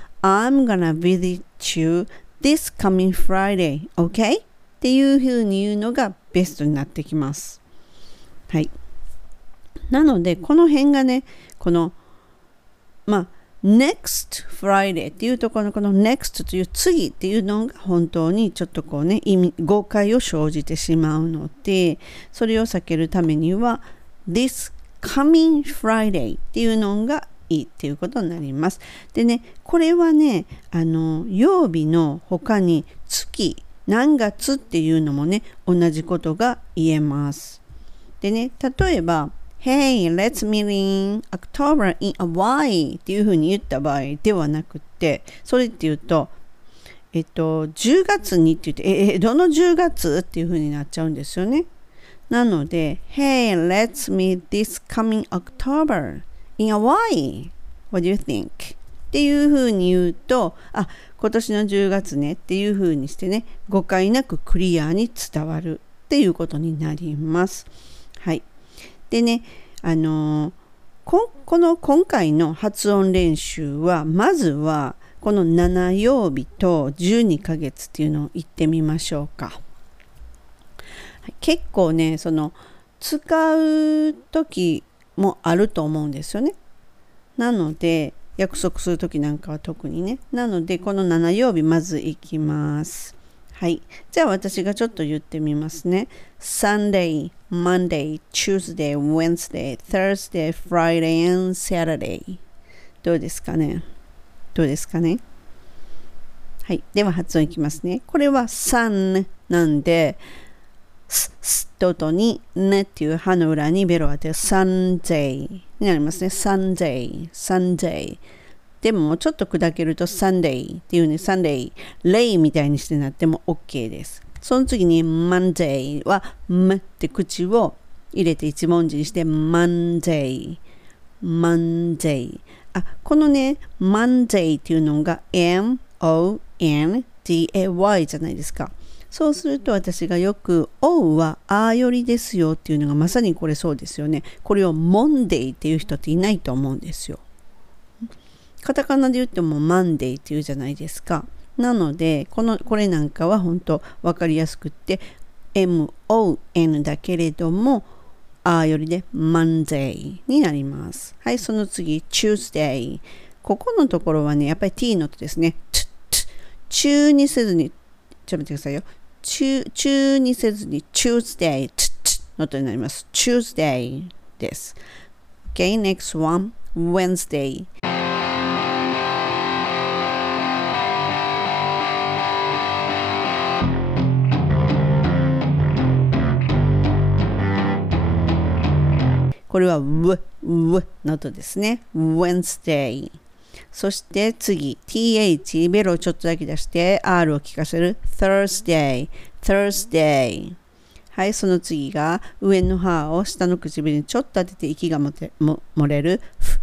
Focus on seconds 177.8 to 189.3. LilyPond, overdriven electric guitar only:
\new Staff \with { instrumentName = "Overdriven electric guitar" } { \clef bass \time 4/4 \key g \dorian \tempo 4 = 83 <f, c f>8 <f, c f>8 <f, c f>8 <f, c f>8 <f, c f>8 <f, c f>8 <f, c f>8 <f, c f>8 | <g, d g>8 <g, d g>8 <g, d g>8 <g, d g>8 <g, d g>8 <g, d g>8 <g, d g>8 <f, c f>8 | <f, c>8 <f, c>8 <f, d>8 <f, d>8 <f, d>8 <f, d>8 <f, c>8 <f, c>8 | <g, d>8 <g, d>8 <g, e>8 <g, e>8 <g, e>8 <g, e>8 <g, d>8 <f, c>8 | }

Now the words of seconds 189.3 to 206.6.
これは W、W の音ですね。Wednesday。そして次、th、ベロをちょっとだけ出して、r を聞かせる Thursday、Thursday。はい、その次が上の歯を下の唇にちょっと当てて息がもても漏れる